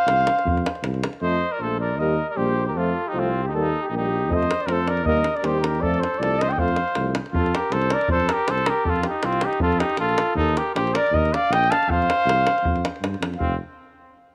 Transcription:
Already playing: trumpet C5, flugelhorn F5
0.06 tuba C2, davul high
0.21 davul high
0.27 davul high
0.39 davul high
0.45 tuba F2, davul low
0.57 davul high
0.66 davul high
0.75 davul high
0.82 tuba C2, davul high
0.94 davul high
1.03 davul high
1.13 davul high
1.21 tuba F2, euphonium F3 A3, trumpet C5, flugelhorn D#5
1.52 trumpet A#4, flugelhorn D5
1.59 tuba A#1, euphonium F3 A3, trumpet A4, flugelhorn C5
1.80 trumpet A#4, flugelhorn D5
1.98 tuba D#2, euphonium G3 A#3, trumpet A#4, flugelhorn D#5
2.29 trumpet A#4, flugelhorn D5
2.36 tuba A#1, euphonium G3 A#3, trumpet G4, flugelhorn C5
2.66 trumpet G4, flugelhorn A#4
2.74 tuba F2, euphonium F3 A3, trumpet F4, flugelhorn A4
3.07 trumpet D#4, flugelhorn G4
3.13 tuba C2, euphonium F3 A3, flugelhorn F4
3.19 trumpet C4
3.44 flugelhorn G4
3.48 trumpet D#4
3.52 tuba D#2, euphonium G3 A#3, flugelhorn A4
3.60 trumpet D#4
3.83 flugelhorn G4
3.88 tuba A#1, trumpet D#4, flugelhorn G4
3.93 euphonium G3 A#3
3.97 trumpet D#4
4.28 tuba F2, euphonium F3 A3, flugelhorn D#5, davul low
4.35 trumpet C5
4.42 davul high
4.51 davul high
4.60 flugelhorn D5, davul high
4.66 tuba F2, euphonium F3 A3, trumpet A#4, flugelhorn C5, davul high
4.72 trumpet A4
4.87 trumpet A#4, flugelhorn D5, davul high
4.97 davul high
5.05 tuba D#2, euphonium G3 A#3, trumpet A#4, flugelhorn D#5, davul low
5.17 davul high
5.24 davul high
5.35 trumpet A#4, flugelhorn D5, davul high
5.43 tuba D#2, euphonium G3 A#3, trumpet G4, flugelhorn C5, davul high
5.61 flugelhorn A#4, davul high
5.65 trumpet G4
5.75 davul high
5.81 tuba F2, euphonium F3 A3, trumpet A4, flugelhorn D5, davul low
5.94 davul high
6.00 trumpet A4, flugelhorn C5, davul high
6.14 davul high
6.19 tuba C2, euphonium F3 A3, trumpet A4, flugelhorn D5, davul high
6.39 trumpet C5, flugelhorn D#5, davul high
6.49 trumpet D#5, flugelhorn G5, davul high
6.58 tuba F2, euphonium F3 A3, trumpet C5, flugelhorn F5, davul low
6.68 davul high
6.76 davul high
6.88 davul high
6.95 tuba C2, euphonium F3 A3, davul high
7.15 davul high
7.26 davul high
7.33 tuba F2, trumpet F4, flugelhorn A4, davul low
7.46 davul high
7.54 trumpet G4, flugelhorn A#4, davul high
7.71 tuba C2, trumpet A4, flugelhorn C5, davul high
7.82 davul high
7.90 trumpet A#4, flugelhorn D5, davul high
8.01 davul high
8.08 tuba F2, trumpet A4, flugelhorn C5, davul low
8.20 davul high
8.29 flugelhorn A#4, davul high
8.33 trumpet G4
8.48 tuba C2, trumpet A4, flugelhorn C5, davul high
8.58 davul high
8.66 trumpet G4, flugelhorn A#4, davul high
8.85 tuba F2, flugelhorn A4, davul low
8.90 trumpet F4
8.96 davul high
9.03 flugelhorn G4, davul high
9.09 trumpet D#4
9.23 tuba C2, trumpet C4, flugelhorn F4, davul high
9.33 davul high
9.41 flugelhorn G4, davul high
9.45 trumpet D#4
9.53 davul high
9.60 tuba F2, trumpet F4, flugelhorn A4, davul low
9.72 davul high
9.80 trumpet D#4, flugelhorn G4, davul high
9.90 davul high
9.97 tuba A#1, trumpet F4, flugelhorn A4, davul high
10.09 davul high
10.18 davul high
10.35 tuba D#2, trumpet D#4, flugelhorn A4, davul low
10.49 davul high
10.57 trumpet G4, flugelhorn A#4, davul high
10.75 tuba A#1, trumpet G4, flugelhorn C5, davul high
10.87 davul high
10.94 trumpet A#4, flugelhorn D5, davul high
11.06 davul high
11.12 tuba D#2, trumpet A#4, flugelhorn D#5, davul low
11.25 davul high
11.34 trumpet D5, flugelhorn F5, davul high
11.50 tuba A#1, trumpet D#5, flugelhorn G5, davul high
11.64 davul high
11.70 trumpet F5, flugelhorn A5, davul high
11.83 davul high
11.88 tuba F2, trumpet C5, flugelhorn F5, davul low
12.02 davul high
12.10 davul high
12.26 tuba C2, davul high
12.47 davul high
12.58 davul high
12.63 tuba F2, davul low
12.76 davul high
12.85 davul high
12.96 davul high
13.01 tuba G2, davul high
13.14 davul high
13.20 tuba F2, davul high
13.34 flugelhorn F5, davul high
13.39 tuba F1, trumpet C4, davul low

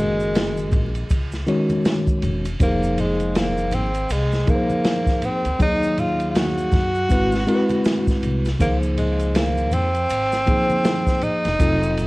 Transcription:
Already playing: upright bass F#1, tine electric piano D#3 G#3 C#4 F#4 A#4, tenor saxophone G#3
0.20 maracas
0.35 snare, hi-hat pedal, ride, maracas
0.57 maracas
0.72 upright bass A#1, kick, ride, high conga, low conga, maracas
0.95 ride, maracas
1.10 upright bass C#2, kick, ride, maracas
1.32 snare, maracas
1.46 tine electric piano D#3 G#3 C#4 F#4 C#5, ride, maracas
1.69 ride, high conga, maracas
1.85 snare, hi-hat pedal, ride, maracas
2.07 kick, maracas
2.22 upright bass E1, ride, low conga, maracas
2.45 ride, maracas
2.59 upright bass F1, tine electric piano F3 A#3 D#4 G4 C5, tenor saxophone A#3, kick, ride, maracas
2.67 tine electric piano G#4
2.83 maracas
2.98 tenor saxophone G#3, ride, low conga, maracas
3.20 ride, maracas
3.35 tenor saxophone A#3, snare, hi-hat pedal, ride, maracas
3.58 maracas
3.72 upright bass G#1, tenor saxophone C4, ride, high conga, low conga, maracas
3.95 ride, maracas
4.10 upright bass C2, tenor saxophone G#3, ride, maracas
4.32 snare, maracas
4.47 tine electric piano F3 A#3 D#4 G#4 A#4, tenor saxophone A#3, kick, ride, maracas
4.55 tine electric piano C5
4.70 high conga, maracas
4.85 snare, hi-hat pedal, ride, maracas
5.07 kick, snare, maracas
5.22 tenor saxophone C4, ride, low conga, maracas
5.45 upright bass D2, ride, maracas
5.59 upright bass D#2, tine electric piano F#3 A#3 D#4 G#4 C#5, tenor saxophone D#4, kick, ride, maracas
5.83 maracas
5.98 tenor saxophone F4, ride, low conga, maracas
6.20 ride, maracas
6.30 tenor saxophone F4
6.35 tenor saxophone F#4, snare, hi-hat pedal, ride, maracas
6.58 maracas
6.71 upright bass F#2, kick, snare, ride, high conga, low conga, maracas
6.95 maracas
7.09 upright bass G#1, tine electric piano G#3 C4 E4 F#4 B4, kick, ride, maracas
7.32 snare, maracas
7.46 tine electric piano G#3 C4 E4 F#4 A#4, ride, maracas
7.55 tine electric piano B4
7.69 ride, high conga, maracas
7.85 snare, hi-hat pedal, ride, maracas
8.07 kick, snare, maracas
8.23 upright bass C2, ride, low conga, maracas
8.45 snare, ride, maracas
8.59 upright bass C#2, tine electric piano D#3 A#3 D#4 G#4 C5, tenor saxophone A#3, kick, ride, maracas
8.65 tine electric piano F3
8.83 maracas
8.98 tenor saxophone G#3, ride, low conga, maracas
9.20 ride, maracas
9.35 tenor saxophone A#3, snare, hi-hat pedal, ride, maracas
9.57 maracas
9.71 upright bass F2, tenor saxophone C4, ride, high conga, low conga, maracas
9.95 ride, maracas
10.10 upright bass G#1, ride, maracas
10.32 snare, maracas
10.46 tine electric piano E3 A#3 D#4 G#4 C5, kick, ride, maracas
10.53 tine electric piano F3
10.70 high conga, maracas
10.85 snare, hi-hat pedal, ride, maracas
11.07 kick, snare, maracas
11.22 tenor saxophone D#4, ride, low conga, maracas
11.45 upright bass E1, snare, ride, maracas
11.59 upright bass F1, tine electric piano F#3 C4 D#4 F4 A4, kick, ride, maracas
11.83 maracas
11.97 ride, low conga, maracas

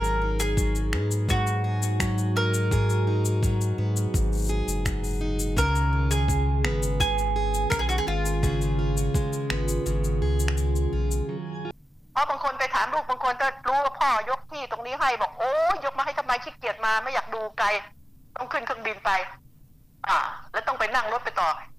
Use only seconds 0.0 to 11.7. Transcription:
Already playing: sub bass G#1, steel-string acoustic guitar G#2 F#3 G#4, mandolin A#4
0.04 cabasa
0.22 steel-string acoustic guitar D#4
0.40 mandolin G#4, cabasa
0.57 steel-string acoustic guitar F#3, kick, cabasa
0.75 cabasa
0.92 sub bass G#2, steel-string acoustic guitar B3, ambient pad F#4, finger snap
1.11 cabasa
1.29 steel-string acoustic guitar G#2, mandolin F#4, kick, cabasa
1.47 cabasa
1.64 steel-string acoustic guitar G#4
1.82 cabasa
2.00 steel-string acoustic guitar F#3, finger snap, kick, cabasa
2.18 cabasa
2.36 steel-string acoustic guitar D#4, mandolin A#4
2.54 cabasa
2.71 steel-string acoustic guitar G#2 G#4, kick, cabasa
2.90 cabasa
3.07 steel-string acoustic guitar D#4
3.25 cabasa
3.43 steel-string acoustic guitar F#3, kick, cabasa
3.61 cabasa
3.78 sub bass G#2, steel-string acoustic guitar B3
3.96 cabasa
4.14 sub bass G#1, steel-string acoustic guitar G#2, kick, cabasa
4.33 cabasa
4.35 cabasa
4.37 cabasa
4.39 cabasa
4.42 cabasa
4.44 cabasa
4.46 cabasa
4.48 steel-string acoustic guitar G#4, cabasa
4.67 sub bass F#1, cabasa
4.85 steel-string acoustic guitar F#3, finger snap, kick, cabasa
5.04 cabasa
5.06 cabasa
5.09 cabasa
5.10 cabasa
5.15 cabasa
5.17 steel-string acoustic guitar D#4, cabasa
5.39 cabasa
5.57 sub bass C#2, steel-string acoustic guitar C#3 G#4, ambient pad D#3, mandolin A#4, kick, cabasa
5.76 cabasa
5.93 steel-string acoustic guitar F4
6.11 mandolin G#4, cabasa
6.28 steel-string acoustic guitar G#3, kick, cabasa
6.64 sub bass G#1, steel-string acoustic guitar B3, finger snap
6.83 cabasa
7.00 steel-string acoustic guitar C#3, mandolin G#4, kick, cabasa
7.18 cabasa
7.30 ambient pad F4
7.36 steel-string acoustic guitar G#4
7.54 cabasa
7.70 sub bass B1, steel-string acoustic guitar G#3, mandolin A#4, finger snap, kick, cabasa
7.79 mandolin G#4
7.89 mandolin F#4, cabasa
7.98 mandolin G#4
8.07 sub bass G#1, steel-string acoustic guitar F4, mandolin F4
8.26 cabasa
8.43 steel-string acoustic guitar C#3 G#4, kick, cabasa
8.62 cabasa
8.79 steel-string acoustic guitar F4
8.97 cabasa
9.14 steel-string acoustic guitar G#3, kick, cabasa
9.33 cabasa
9.50 sub bass G#1, steel-string acoustic guitar B3, finger snap
9.68 cabasa
9.86 sub bass G#1, steel-string acoustic guitar C#3, cabasa
10.04 cabasa
10.21 sub bass C#2, steel-string acoustic guitar G#4
10.40 cabasa
10.48 finger snap
10.57 steel-string acoustic guitar G#3, cabasa
10.76 cabasa
10.93 sub bass B1, steel-string acoustic guitar F4
11.11 cabasa
11.29 ambient pad F#2, steel-string acoustic guitar F#3, synth texture G#4 G#5
11.65 ambient pad G#3, steel-string acoustic guitar F4

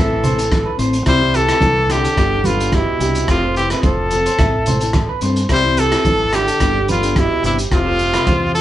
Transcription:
Already playing: fingered electric bass A1, steel-string acoustic guitar C4 E4 A4, trumpet A4, clean electric guitar E5
0.00 tenor saxophone E3
0.23 steel-string acoustic guitar C4 E4 A4, clean electric guitar C5, closed hi-hat, low conga
0.38 steel-string acoustic guitar E4 A4, clean electric guitar A4, closed hi-hat
0.51 kick, cross-stick, closed hi-hat, high conga
0.66 clean electric guitar B4
0.78 fingered electric bass A1, steel-string acoustic guitar C4 E4 A4, clean electric guitar C5, closed hi-hat
0.93 closed hi-hat
1.06 fingered electric bass C2, steel-string acoustic guitar G3 C4 E4 G4, tenor saxophone G3, clean electric guitar E4, trumpet C5, kick, cross-stick, closed hi-hat, muted conga
1.21 steel-string acoustic guitar C4 E4 G4
1.34 tenor saxophone E3, clean electric guitar G4, trumpet A4, closed hi-hat
1.49 steel-string acoustic guitar C4 E4 G4, cross-stick, closed hi-hat
1.61 fingered electric bass C2, clean electric guitar A4, kick, closed hi-hat, high conga
1.88 tenor saxophone D3, steel-string acoustic guitar G3 C4 E4 G4, clean electric guitar G4, trumpet G4, cross-stick, closed hi-hat, muted conga
2.04 clean electric guitar A4, closed hi-hat
2.16 fingered electric bass G1, steel-string acoustic guitar G3 B3 D4 G4, clean electric guitar G4, kick, cross-stick, closed hi-hat, muted conga
2.44 tenor saxophone D3, steel-string acoustic guitar G3 B3 D4 G4, trumpet F4, clean electric guitar B4, closed hi-hat, muted conga, high conga
2.59 steel-string acoustic guitar B3 D4 G4, closed hi-hat
2.72 tenor saxophone B2, trumpet E4, clean electric guitar G4, kick, cross-stick, closed hi-hat, high conga
3.00 fingered electric bass C2, steel-string acoustic guitar G3 B3 D4 G4, clean electric guitar G4, closed hi-hat
3.15 closed hi-hat
3.28 fingered electric bass F1, tenor saxophone C3, steel-string acoustic guitar F3 C4 F4 A4, trumpet F4, kick, cross-stick, closed hi-hat, muted conga
3.42 steel-string acoustic guitar C4 F4 A4, clean electric guitar C5
3.56 tenor saxophone E3, trumpet G4, closed hi-hat
3.70 steel-string acoustic guitar C4 F4 A4, clean electric guitar B4, cross-stick, closed hi-hat
3.83 fingered electric bass F1, tenor saxophone F3, trumpet A4, clean electric guitar C5, kick, closed hi-hat, high conga
4.11 steel-string acoustic guitar F3 C4 F4 A4, clean electric guitar A4, closed hi-hat, muted conga
4.26 clean electric guitar C5, closed hi-hat
4.39 fingered electric bass A1, steel-string acoustic guitar C4 E4 A4, clean electric guitar E5, kick, cross-stick, closed hi-hat, muted conga, high conga, low conga
4.66 steel-string acoustic guitar C4 E4 A4, clean electric guitar C5, closed hi-hat, muted conga, low conga
4.80 steel-string acoustic guitar E4 A4, clean electric guitar A4, closed hi-hat
4.93 kick, cross-stick, closed hi-hat, high conga
5.09 clean electric guitar B4
5.21 fingered electric bass G2, steel-string acoustic guitar C4 E4 A4, clean electric guitar C5, closed hi-hat
5.36 closed hi-hat
5.49 fingered electric bass C2, steel-string acoustic guitar G3 C4 E4 G4, clean electric guitar E4, trumpet C5, kick, cross-stick, closed hi-hat, muted conga
5.54 tenor saxophone G3
5.65 steel-string acoustic guitar E4
5.77 tenor saxophone E3, clean electric guitar G4, trumpet A4, closed hi-hat
5.91 steel-string acoustic guitar C4 E4 G4, cross-stick, closed hi-hat
6.05 fingered electric bass G#1, clean electric guitar A4, kick, closed hi-hat, high conga
6.33 tenor saxophone D3, steel-string acoustic guitar E4 G4, clean electric guitar G4, trumpet G4, muted steel-string acoustic guitar stroke, cross-stick, closed hi-hat, muted conga
6.47 clean electric guitar A4, closed hi-hat
6.60 fingered electric bass G1, steel-string acoustic guitar G3 B3 D4 G4, clean electric guitar G4, kick, cross-stick, closed hi-hat, muted conga
6.88 tenor saxophone D3, steel-string acoustic guitar G3 B3 D4 G4, trumpet F4, clean electric guitar B4, closed hi-hat, muted conga, high conga
7.02 steel-string acoustic guitar B3 D4 G4, closed hi-hat
7.16 tenor saxophone B2, trumpet E4, clean electric guitar G4, kick, cross-stick, closed hi-hat, high conga
7.43 fingered electric bass G1, tenor saxophone C3, steel-string acoustic guitar G3 B3 D4 G4, trumpet E4, clean electric guitar G4, closed hi-hat
7.59 closed hi-hat
7.71 fingered electric bass F1, tenor saxophone C3, steel-string acoustic guitar C4 F4 A4, trumpet F4, kick, cross-stick, closed hi-hat, muted conga
7.86 steel-string acoustic guitar F4 A4, clean electric guitar C5
7.99 closed hi-hat
8.13 steel-string acoustic guitar F4 A4, clean electric guitar B4, cross-stick, closed hi-hat
8.27 fingered electric bass E2, clean electric guitar C5, kick, closed hi-hat, high conga
8.54 tenor saxophone F3, steel-string acoustic guitar C4 F4 A4, trumpet A4, clean electric guitar A4, closed hi-hat, muted conga

